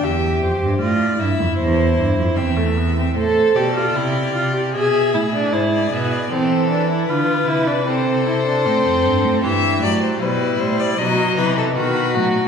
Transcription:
<<
  \new Staff \with { instrumentName = "Violin" } { \time 4/4 \key c \major \tempo 4 = 77 e''8 c''8 d''8 e''8 c''4 e''4 | \key a \minor c''8 d''4. e''4 c''16 d''16 e''16 d''16 | c''8 b'4. a'2 | e''8 d''16 c''16 b'8 c''16 d''16 dis''8 b'16 a'16 b'8 fis'8 | }
  \new Staff \with { instrumentName = "Violin" } { \time 4/4 \key c \major r1 | \key a \minor a'4 g'4 gis'2 | a'4 b'4 c''2 | g'4 e'4 dis'4 fis'4 | }
  \new Staff \with { instrumentName = "Viola" } { \time 4/4 \key c \major g'4 f'8 e'4. c'16 a16 b16 c'16 | \key a \minor a'8 g'16 f'16 e'8 f'16 g'16 gis'8 e'16 d'16 e'8 b8 | c'8 d'16 e'16 f'8 e'16 d'16 c'8 e'16 d'16 c'4 | e8 fis8 g8 g8 fis8 e8 dis8 fis8 | }
  \new Staff \with { instrumentName = "Cello" } { \clef bass \time 4/4 \key c \major e,8 f,16 g,16 a,8 g,16 f,16 e,8 g,16 f,16 e,4 | \key a \minor a,8 b,8 c8 c8 b,8 a,8 gis,8 b,8 | e4 d8 c4. a,16 f,16 g,16 a,16 | g,8 a,8 b,8 a,8 b,8 c8 b,8 a,8 | }
>>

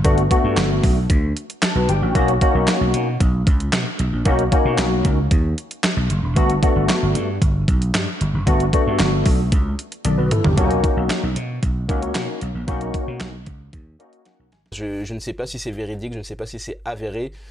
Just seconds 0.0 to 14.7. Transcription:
<<
  \new Staff \with { instrumentName = "Tine electric piano" } { \time 4/4 \key b \major \tempo 4 = 114 << { r2. a''16 <fis' b'>16 <d' g' g''>16 <cis' fis'>16~ | <cis' fis'>16 r2. r8. | r1 | r1 |
r2. <a' d''>16 <fis' b'>16 <e' a'>16 <d' g'>16~ | <d' g'>16 r2. r8. | r2 r8 dis''8 fis''8 gis''8 | } \\ { <a b d' fis'>8 <a b d' fis'>4~ <a b d' fis'>16 r2 r16 | <ais cis' dis' fis'>8 <ais cis' dis' fis'>4~ <ais cis' dis' fis'>16 r2 r16 | <ais cis' dis' fis'>8 <ais cis' dis' fis'>4~ <ais cis' dis' fis'>16 r2 r16 | <a b d' fis'>8 <a b d' fis'>4~ <a b d' fis'>16 r2 r16 |
<a b d' fis'>8 <a b d' fis'>4~ <a b d' fis'>16 r2 r16 | <ais cis' d' dis' fis'>4~ <ais cis' d' dis' fis'>16 r4 r16 <ais cis' dis' fis'>4 r8 | <ais cis' dis' fis'>4~ <ais cis' dis' fis'>16 r4 r16 <ais cis' dis' fis'>4 r8 | } >> }
  \new Staff \with { instrumentName = "Slap bass" } { \clef bass \time 4/4 \key b \major g,,8 r16 g,16 g,,8 b,,8 d,8 r8. b,,16 g,,16 a,,16 | b,,8 r16 b,,16 r16 b,,16 b,8 b,,8 cis,8 b,16 r16 b,,16 ais,,16 | b,,8 r16 b,16 b,,8 cis,8 dis,8 r8. b,,16 fis,,16 e,,16 | g,,8 r16 g,,16 r16 g,,16 g,8 g,,8 b,,8 g,16 r16 g,,16 fis,,16 |
g,,8 r16 g,16 g,,8 b,,8 cis,8 r8 b,,16 b,,16 r16 g,,16 | b,,8 r16 b,,16 r16 b,,16 b,8 b,,8 cis,8 b,16 r16 b,,16 ais,,16 | b,,8 r16 b,16 b,,8 cis,8 dis,8 r8. b,,16 gis,,16 ais,,16 | }
  \new DrumStaff \with { instrumentName = "Drums" } \drummode { \time 4/4 <hh bd>16 hh16 <hh bd>8 <hc hh sn>8 <hho bd>8 <hh bd>8 hh16 hh16 <hc hh sn>8 hh8 | <hh bd>16 hh16 <hh bd>8 <hc hh sn>8 hh8 <hh bd>8 <hh bd>16 hh16 <hc hh sn>8 hh8 | <hh bd>16 hh16 <hh bd>8 <hc hh sn>8 <hh bd>8 <hh bd>8 hh16 hh16 <hc hh sn>8 hh8 | <hh bd>16 hh16 <hh bd>8 <hc hh sn>8 hh8 <hh bd>8 <hh bd>16 hh16 <hc hh sn>8 hh8 |
<hh bd>16 hh16 <hh bd>8 <hc hh sn>8 <hho bd>8 <hh bd>8 hh16 hh16 <hh tommh>8 <hh toml>16 tomfh16 | <hh bd>16 hh16 <hh bd>8 <hc hh sn>8 hh8 <hh bd>8 <hh bd>16 hh16 <hc hh sn>8 hh8 | <hh bd>16 hh16 <hh bd>8 <hc hh sn>8 <hh bd>8 <hh bd>8 hh16 hh16 <hh sn>8 <hh sn>16 sn16 | }
>>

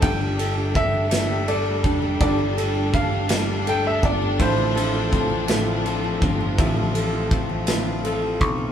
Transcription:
<<
  \new Staff \with { instrumentName = "Grand piano" } { \time 6/8 \key g \mixolydian \tempo 4. = 55 g''4 e''4 d''4 | d''4 f''4 g''16 e''16 d''8 | c''2.~ | c''2 r4 | }
  \new Staff \with { instrumentName = "Nylon-string guitar" } { \time 6/8 \key g \mixolydian g16 g'16 a'16 g'16 d'16 g'16 g16 g'16 a'16 g'16 d'16 g'16 | g16 g'16 a'16 g'16 d'16 g'16 g16 g'16 a'16 g'16 d'16 g'16 | a,16 f'16 a'16 f'16 c'16 f'16 a,16 f'16 a'16 f'16 c'16 f'16 | a,16 f'16 a'16 f'16 c'16 f'16 a,16 f'16 a'16 f'16 c'16 f'16 | }
  \new Staff \with { instrumentName = "Clean electric guitar" } { \time 6/8 \key g \mixolydian <g d' g' a'>8 <d' g' a'>8 <g d' g' a'>8 <g d' g' a'>8 <g d' g' a'>8 <d' g' a'>8 | <g d' g' a'>8 <d' g' a'>8 <g d' g' a'>8 <g d' g' a'>8 <g d' g' a'>8 <d' g' a'>8 | <a, d a c' f' a'>8 <a c' f' a'>8 <a c' f' a'>8 <a, d a c' f' a'>8 <a c' f' a'>8 <a c' f' a'>8 | <a, d a c' f' a'>8 <a c' f' a'>8 <a c' f' a'>8 <a, d a c' f' a'>8 <a c' f' a'>8 <a c' f' a'>8 | }
  \new Staff \with { instrumentName = "String section" } { \clef bass \time 6/8 \key g \mixolydian << { <a d'>2.~ | <a d'>2.~ | <a d'>2.~ | <a d'>2. | } \\ { g2.~ | g2. | f2.~ | f2. | } >> }
  \new Staff \with { instrumentName = "Fingered electric bass" } { \clef bass \time 6/8 \key g \mixolydian g,,2~ g,,8 f,,8 | g,,2~ g,,8 g,,8 | a,,2~ a,,8 g,,8 | a,,2~ a,,8 b,,8 | }
  \new DrumStaff \with { instrumentName = "Drums" } \drummode { \time 6/8 <bd cymr>8 cymr8 <bd cymr>8 <cymr sn>8 cymr8 <bd cymr>8 | <bd cymr>8 cymr8 <bd cymr>8 <cymr sn>8 cymr8 <bd cymr>8 | <bd cymr>8 cymr8 <bd cymr>8 <cymr sn>8 cymr8 <bd cymr>8 | <bd cymr>8 cymr8 <bd cymr>8 <cymr sn>8 cymr8 <bd cymr>8 | }
>>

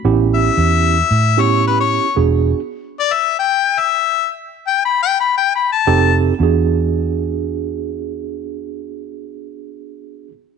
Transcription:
<<
  \new Staff \with { instrumentName = "Harmonica" } { \time 4/4 \key e \mixolydian \tempo 4 = 113 r8 e''2 cis''8 b'16 cis''8. | r4. d''16 e''8 g''8. e''4 | \tuplet 3/2 { r4 g''8 b''8 g''8 b''8 g''8 b''8 a''8~ } a''8 r8 | r1 |
r1 | }
  \new Staff \with { instrumentName = "Tine electric piano" } { \time 4/4 \key e \mixolydian <b cis' e' g'>4. r4 <b cis' e' g'>4. | <b d' fis' gis'>4 r2. | r2. <c' ees' g' a'>4 | <b d' fis' gis'>1~ |
<b d' fis' gis'>1 | }
  \new Staff \with { instrumentName = "Fingered electric bass" } { \clef bass \time 4/4 \key e \mixolydian a,,4 e,4 a,2 | e,,4 r2. | r2. f,,4 | e,1~ |
e,1 | }
>>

